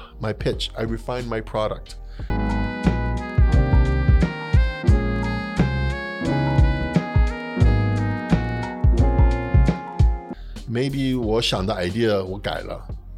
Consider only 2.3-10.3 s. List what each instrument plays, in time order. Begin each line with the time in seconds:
Already playing: upright bass G#1, upright piano F#3 G#3 B3 D#4 G#4
2.39 muted trumpet B4
2.50 closed hi-hat, high woodblock, maracas
2.83 upright bass A#1, snare, closed hi-hat, maracas
3.17 muted trumpet G#4, closed hi-hat, maracas
3.38 muted trumpet G4, kick
3.47 upright piano D#3 A#3
3.52 upright bass C2, upright piano C4 D4, kick, closed hi-hat, maracas
3.58 upright piano G4
3.73 kick, high woodblock
3.85 closed hi-hat, maracas
4.08 upright bass D2, kick
4.20 muted trumpet A#4, snare, closed hi-hat, maracas
4.41 high woodblock
4.53 muted trumpet C5, kick, closed hi-hat, maracas
4.83 upright piano F3 A#3, muted trumpet G4
4.87 upright bass A#1, upright piano G#3 C#4, muted trumpet G#4, kick, closed hi-hat, maracas
4.94 upright piano G#4
5.23 muted trumpet G#4, closed hi-hat, high woodblock, maracas
5.56 upright bass C2, muted trumpet C5, snare, closed hi-hat, maracas
5.90 muted trumpet C#5, closed hi-hat, maracas
6.21 upright piano E3 B3
6.25 upright bass C#2, upright piano C#4 D#4, muted trumpet B4, closed hi-hat, maracas
6.31 upright piano G#4
6.47 high woodblock
6.58 kick, closed hi-hat, maracas
6.63 muted trumpet B4
6.80 upright bass D#2
6.94 muted trumpet G#4, snare, closed hi-hat, maracas
7.14 kick, high woodblock
7.27 muted trumpet A#4, closed hi-hat, maracas
7.56 upright piano F#3 A#3
7.60 upright bass G#1, upright piano B3, muted trumpet G#4, kick, closed hi-hat, maracas
7.65 upright piano D#4 G#4
7.96 muted trumpet D#4, closed hi-hat, maracas
8.30 upright bass A#1, muted trumpet F#4, snare, closed hi-hat, maracas
8.63 closed hi-hat, high woodblock, maracas
8.84 kick
8.92 upright piano F3 A#3
8.97 upright bass A#1, upright piano C4 C#4, muted trumpet F4, kick, closed hi-hat, maracas
9.03 upright piano G#4
9.18 kick, high woodblock
9.31 closed hi-hat, maracas
9.54 upright bass C2, kick
9.66 snare, closed hi-hat, maracas
9.87 high woodblock
9.99 kick, closed hi-hat, maracas
10.30 upright piano F3